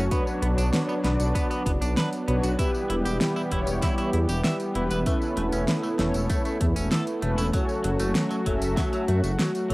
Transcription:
0.11 F#3 B3 D4 F#4 B4 C#5, kick, closed hi-hat, tambourine
0.27 tambourine
0.42 B1 B3, closed hi-hat
0.58 B1 D4, closed hi-hat, tambourine
0.73 snare, closed hi-hat, tambourine
0.89 B3, tambourine
1.04 B1 B3 D4 F#4 B4 D5, snare, closed hi-hat
1.20 B1, closed hi-hat, tambourine
1.35 B3, kick, closed hi-hat, tambourine
1.50 B3, closed hi-hat, tambourine
1.66 F#1 B3, kick, closed hi-hat
1.81 B1 D4, closed hi-hat, tambourine
1.97 B4, snare, closed hi-hat, tambourine
2.13 closed hi-hat, tambourine
2.28 B1 B3 D4 F#4 B4 C#5, closed hi-hat
2.43 B1 F#4, closed hi-hat, tambourine
2.58 E3 G3 B3 E4 G4 B4, kick, closed hi-hat, tambourine
2.74 tambourine
2.90 E1 E4, closed hi-hat
3.05 E1 G4, closed hi-hat, tambourine
3.21 snare, closed hi-hat, tambourine
3.36 E4, tambourine
3.52 E1 B3 E4 G4 C#5, kick, closed hi-hat
3.67 E1, closed hi-hat, tambourine
3.82 E4, kick, snare, closed hi-hat, tambourine
3.98 E4, closed hi-hat, tambourine
4.13 E2 E4, closed hi-hat
4.29 E1 G4, closed hi-hat, tambourine
4.44 E5, snare, closed hi-hat, tambourine
4.60 closed hi-hat, tambourine
4.75 E1 B3 E4 G4 B4, closed hi-hat
4.91 E1 B4, closed hi-hat, tambourine
5.06 A3 C#4 E4 A4 B4, kick, closed hi-hat, tambourine
5.22 tambourine
5.37 E1 A3, closed hi-hat
5.52 E1 C#4, closed hi-hat, tambourine
5.68 snare, closed hi-hat, tambourine
5.83 A3, tambourine
5.99 E1 A3 C#4 E4 A4 C#5, snare, closed hi-hat
6.14 E1, closed hi-hat, tambourine
6.30 A3, kick, closed hi-hat, tambourine
6.45 A3, closed hi-hat, tambourine
6.61 E2 A3, kick, closed hi-hat
6.76 E1 C#4, closed hi-hat, tambourine
6.91 A4, snare, closed hi-hat, tambourine
7.07 closed hi-hat, tambourine
7.22 E1 A3 C#4 E4 A4 B4, closed hi-hat
7.38 E1 E4, closed hi-hat, tambourine
7.53 F#3 C#4 F#4 A4 C#5, kick, closed hi-hat, tambourine
7.69 tambourine
7.84 F#1 F#3, closed hi-hat
8.00 F#1 A3, closed hi-hat, tambourine
8.15 snare, closed hi-hat, tambourine
8.31 F#3, closed hi-hat, tambourine
8.46 F#1 F#3 C#4 F#4 A4 E5, kick, closed hi-hat
8.62 F#1, closed hi-hat, tambourine
8.77 F#3, kick, snare, closed hi-hat, tambourine
8.93 F#3, closed hi-hat, tambourine
9.08 F#2 A3, closed hi-hat
9.24 F#1 A3, closed hi-hat, tambourine
9.39 F#3, snare, closed hi-hat, tambourine
9.55 closed hi-hat, tambourine
9.70 F#3

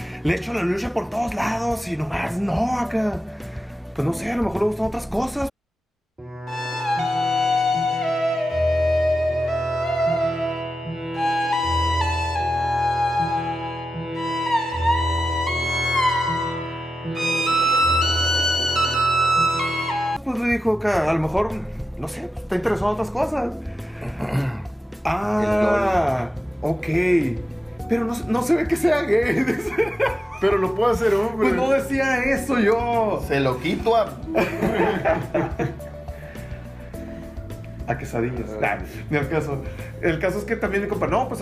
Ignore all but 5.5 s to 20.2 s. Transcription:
6.18 B2
6.50 A5
6.80 G#5
6.96 E3 F#5
7.74 E3
8.04 E5
8.35 D#5
8.50 E2 D#5
9.29 B2
9.47 E5
10.06 E3
10.85 E3
11.17 G#5
11.53 B5
11.63 E2
12.01 A5
12.35 G#5
12.40 B2
13.19 E3
13.94 E3
14.17 B5
14.46 A5
14.72 E2
14.76 A#5
14.95 B5
15.47 B2 C#6
15.96 C6
16.09 B5
16.27 E3
17.04 E3
17.17 D#6
17.47 E6
17.82 E2
18.01 F#6
18.59 B2
18.76 E6
18.85 F#6
18.93 E6
19.36 E3
19.59 C#6
19.91 G#5

